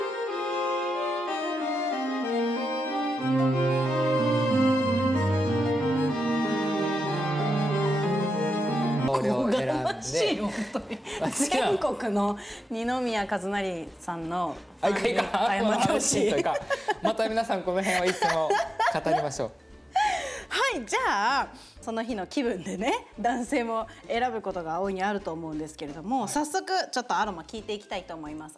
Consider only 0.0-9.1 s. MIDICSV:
0, 0, Header, 1, 5, 480
1, 0, Start_track
1, 0, Tempo, 643777
1, 2395, Time_signature, 12, 3, 24, 8
1, 6770, End_track
2, 0, Start_track
2, 0, Title_t, "Violin"
2, 0, Program_c, 0, 40
2, 0, Note_on_c, 0, 70, 93
2, 228, Note_off_c, 0, 70, 0
2, 236, Note_on_c, 0, 72, 95
2, 701, Note_off_c, 0, 72, 0
2, 709, Note_on_c, 0, 74, 94
2, 944, Note_off_c, 0, 74, 0
2, 951, Note_on_c, 0, 75, 77
2, 1186, Note_off_c, 0, 75, 0
2, 1192, Note_on_c, 0, 77, 91
2, 1435, Note_on_c, 0, 75, 80
2, 1446, Note_off_c, 0, 77, 0
2, 1669, Note_off_c, 0, 75, 0
2, 1674, Note_on_c, 0, 79, 88
2, 1725, Note_on_c, 0, 77, 74
2, 1733, Note_off_c, 0, 79, 0
2, 1780, Note_on_c, 0, 79, 90
2, 1791, Note_off_c, 0, 77, 0
2, 2391, Note_off_c, 0, 79, 0
2, 2395, Note_on_c, 0, 79, 77
2, 2444, Note_off_c, 0, 79, 0
2, 2523, Note_on_c, 0, 77, 72
2, 2571, Note_off_c, 0, 77, 0
2, 2640, Note_on_c, 0, 79, 76
2, 2755, Note_off_c, 0, 79, 0
2, 2760, Note_on_c, 0, 80, 64
2, 2877, Note_on_c, 0, 82, 71
2, 2888, Note_off_c, 0, 80, 0
2, 2995, Note_off_c, 0, 82, 0
2, 2999, Note_on_c, 0, 84, 93
2, 3822, Note_off_c, 0, 84, 0
2, 3845, Note_on_c, 0, 82, 73
2, 3961, Note_off_c, 0, 82, 0
2, 3968, Note_on_c, 0, 80, 64
2, 4089, Note_on_c, 0, 79, 70
2, 4101, Note_off_c, 0, 80, 0
2, 4206, Note_off_c, 0, 79, 0
2, 4213, Note_on_c, 0, 77, 66
2, 4258, Note_off_c, 0, 77, 0
2, 4327, Note_on_c, 0, 79, 67
2, 4437, Note_off_c, 0, 79, 0
2, 4441, Note_on_c, 0, 80, 71
2, 4555, Note_off_c, 0, 80, 0
2, 4559, Note_on_c, 0, 82, 81
2, 5270, Note_on_c, 0, 80, 76
2, 5281, Note_off_c, 0, 82, 0
2, 5381, Note_off_c, 0, 80, 0
2, 5385, Note_on_c, 0, 79, 77
2, 5434, Note_off_c, 0, 79, 0
2, 5502, Note_on_c, 0, 77, 69
2, 5614, Note_off_c, 0, 77, 0
2, 5619, Note_on_c, 0, 80, 74
2, 5739, Note_off_c, 0, 80, 0
2, 5743, Note_on_c, 0, 84, 79
2, 5860, Note_on_c, 0, 82, 76
2, 5871, Note_off_c, 0, 84, 0
2, 5984, Note_on_c, 0, 80, 83
2, 5995, Note_off_c, 0, 82, 0
2, 6698, Note_off_c, 0, 80, 0
2, 6702, Note_on_c, 0, 79, 73
2, 6770, Note_off_c, 0, 79, 0
2, 6770, End_track
3, 0, Start_track
3, 0, Title_t, "Violin"
3, 0, Program_c, 1, 40
3, 0, Note_on_c, 1, 72, 79
3, 96, Note_off_c, 1, 72, 0
3, 100, Note_on_c, 1, 70, 81
3, 220, Note_off_c, 1, 70, 0
3, 225, Note_on_c, 1, 68, 77
3, 932, Note_off_c, 1, 68, 0
3, 949, Note_on_c, 1, 67, 83
3, 997, Note_off_c, 1, 67, 0
3, 1072, Note_on_c, 1, 65, 70
3, 1188, Note_off_c, 1, 65, 0
3, 1194, Note_on_c, 1, 63, 75
3, 1306, Note_off_c, 1, 63, 0
3, 1310, Note_on_c, 1, 65, 69
3, 1423, Note_off_c, 1, 65, 0
3, 1427, Note_on_c, 1, 67, 62
3, 1544, Note_off_c, 1, 67, 0
3, 1548, Note_on_c, 1, 68, 67
3, 1667, Note_off_c, 1, 68, 0
3, 1671, Note_on_c, 1, 70, 76
3, 1911, Note_on_c, 1, 72, 68
3, 1922, Note_off_c, 1, 70, 0
3, 2144, Note_off_c, 1, 72, 0
3, 2149, Note_on_c, 1, 67, 74
3, 2388, Note_off_c, 1, 67, 0
3, 2397, Note_on_c, 1, 72, 89
3, 3812, Note_off_c, 1, 72, 0
3, 3840, Note_on_c, 1, 70, 87
3, 4545, Note_off_c, 1, 70, 0
3, 4560, Note_on_c, 1, 67, 89
3, 5986, Note_on_c, 1, 68, 74
3, 5997, Note_off_c, 1, 67, 0
3, 6104, Note_off_c, 1, 68, 0
3, 6108, Note_on_c, 1, 72, 74
3, 6157, Note_off_c, 1, 72, 0
3, 6230, Note_on_c, 1, 70, 72
3, 6347, Note_off_c, 1, 70, 0
3, 6353, Note_on_c, 1, 68, 66
3, 6400, Note_off_c, 1, 68, 0
3, 6473, Note_on_c, 1, 67, 77
3, 6582, Note_on_c, 1, 65, 69
3, 6593, Note_off_c, 1, 67, 0
3, 6702, Note_off_c, 1, 65, 0
3, 6706, Note_on_c, 1, 63, 91
3, 6770, Note_off_c, 1, 63, 0
3, 6770, End_track
4, 0, Start_track
4, 0, Title_t, "Viola"
4, 0, Program_c, 2, 41
4, 0, Note_on_c, 2, 67, 80
4, 223, Note_off_c, 2, 67, 0
4, 227, Note_on_c, 2, 65, 80
4, 948, Note_on_c, 2, 63, 75
4, 960, Note_off_c, 2, 65, 0
4, 1194, Note_on_c, 2, 62, 64
4, 1205, Note_off_c, 2, 63, 0
4, 1432, Note_on_c, 2, 60, 73
4, 1443, Note_off_c, 2, 62, 0
4, 1666, Note_off_c, 2, 60, 0
4, 1671, Note_on_c, 2, 58, 76
4, 1910, Note_on_c, 2, 63, 73
4, 1921, Note_off_c, 2, 58, 0
4, 2145, Note_off_c, 2, 63, 0
4, 2150, Note_on_c, 2, 62, 76
4, 2385, Note_off_c, 2, 62, 0
4, 2389, Note_on_c, 2, 60, 90
4, 2619, Note_off_c, 2, 60, 0
4, 2639, Note_on_c, 2, 65, 91
4, 2874, Note_off_c, 2, 65, 0
4, 2878, Note_on_c, 2, 63, 91
4, 3112, Note_off_c, 2, 63, 0
4, 3116, Note_on_c, 2, 62, 97
4, 3349, Note_off_c, 2, 62, 0
4, 3354, Note_on_c, 2, 60, 89
4, 3592, Note_off_c, 2, 60, 0
4, 3599, Note_on_c, 2, 58, 89
4, 3714, Note_on_c, 2, 60, 87
4, 3725, Note_off_c, 2, 58, 0
4, 3838, Note_on_c, 2, 63, 79
4, 3849, Note_off_c, 2, 60, 0
4, 4080, Note_off_c, 2, 63, 0
4, 4084, Note_on_c, 2, 62, 80
4, 4320, Note_on_c, 2, 60, 88
4, 4331, Note_off_c, 2, 62, 0
4, 4559, Note_off_c, 2, 60, 0
4, 4564, Note_on_c, 2, 58, 86
4, 4797, Note_on_c, 2, 56, 88
4, 4809, Note_off_c, 2, 58, 0
4, 5032, Note_off_c, 2, 56, 0
4, 5036, Note_on_c, 2, 55, 91
4, 5268, Note_off_c, 2, 55, 0
4, 5272, Note_on_c, 2, 53, 93
4, 5510, Note_on_c, 2, 56, 102
4, 5521, Note_off_c, 2, 53, 0
4, 5749, Note_off_c, 2, 56, 0
4, 5753, Note_on_c, 2, 55, 82
4, 5986, Note_on_c, 2, 56, 86
4, 5997, Note_off_c, 2, 55, 0
4, 6464, Note_on_c, 2, 58, 93
4, 6476, Note_off_c, 2, 56, 0
4, 6699, Note_off_c, 2, 58, 0
4, 6703, Note_on_c, 2, 60, 99
4, 6770, Note_off_c, 2, 60, 0
4, 6770, End_track
5, 0, Start_track
5, 0, Title_t, "Cello"
5, 0, Program_c, 3, 42
5, 2393, Note_on_c, 3, 48, 83
5, 3124, Note_on_c, 3, 46, 82
5, 3135, Note_off_c, 3, 48, 0
5, 3362, Note_on_c, 3, 44, 73
5, 3373, Note_off_c, 3, 46, 0
5, 3602, Note_on_c, 3, 43, 71
5, 3613, Note_off_c, 3, 44, 0
5, 3834, Note_off_c, 3, 43, 0
5, 3838, Note_on_c, 3, 43, 86
5, 4072, Note_off_c, 3, 43, 0
5, 4077, Note_on_c, 3, 46, 73
5, 4314, Note_off_c, 3, 46, 0
5, 4318, Note_on_c, 3, 50, 70
5, 4559, Note_on_c, 3, 51, 83
5, 4571, Note_off_c, 3, 50, 0
5, 5265, Note_off_c, 3, 51, 0
5, 5270, Note_on_c, 3, 50, 84
5, 5995, Note_on_c, 3, 53, 76
5, 6006, Note_off_c, 3, 50, 0
5, 6222, Note_off_c, 3, 53, 0
5, 6227, Note_on_c, 3, 51, 75
5, 6470, Note_on_c, 3, 50, 77
5, 6481, Note_off_c, 3, 51, 0
5, 6704, Note_on_c, 3, 48, 87
5, 6715, Note_off_c, 3, 50, 0
5, 6770, Note_off_c, 3, 48, 0
5, 6770, End_track
0, 0, End_of_file